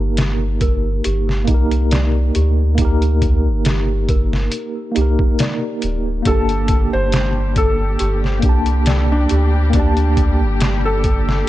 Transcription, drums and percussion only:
0.17 snare, closed hi-hat
0.61 kick, closed hi-hat
1.04 closed hi-hat
1.29 snare
1.48 kick, closed hi-hat
1.71 closed hi-hat
1.91 snare, closed hi-hat
2.35 closed hi-hat
2.78 kick, closed hi-hat
3.02 closed hi-hat
3.22 kick, closed hi-hat
3.65 snare, closed hi-hat
4.09 kick, closed hi-hat
4.33 snare
4.52 closed hi-hat
4.96 closed hi-hat
5.19 kick
5.39 snare, closed hi-hat
5.82 closed hi-hat
6.25 kick, closed hi-hat
6.49 closed hi-hat
6.68 kick, closed hi-hat
7.12 snare, closed hi-hat
7.56 kick, closed hi-hat
7.99 closed hi-hat
8.24 snare
8.42 kick, closed hi-hat
8.66 closed hi-hat
8.86 snare, closed hi-hat
9.29 closed hi-hat
9.73 kick, closed hi-hat
9.97 closed hi-hat
10.17 kick, closed hi-hat
10.61 snare, closed hi-hat
11.04 kick, closed hi-hat
11.29 snare

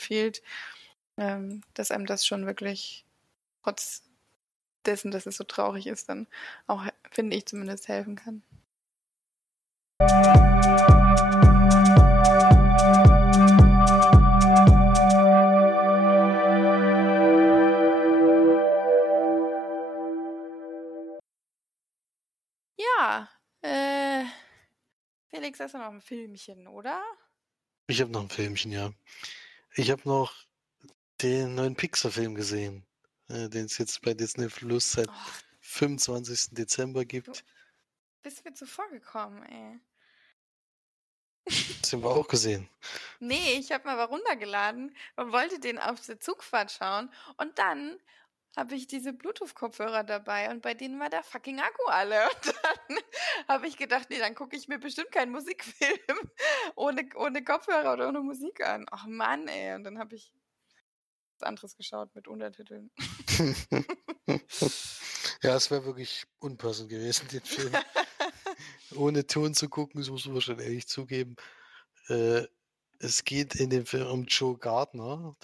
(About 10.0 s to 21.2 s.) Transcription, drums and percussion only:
10.09 shaker
10.24 shaker
10.35 kick, shaker
10.63 shaker
10.78 shaker
10.89 kick, shaker
11.17 shaker
11.32 shaker
11.43 kick, shaker
11.71 shaker
11.85 shaker
11.97 kick, shaker
12.25 shaker
12.40 shaker
12.51 kick, shaker
12.79 shaker
12.94 shaker
13.05 kick, shaker
13.33 shaker
13.48 shaker
13.59 kick, shaker
13.87 shaker
14.02 shaker
14.13 kick, shaker
14.41 shaker
14.56 shaker
14.67 kick, shaker
14.95 shaker
15.10 shaker

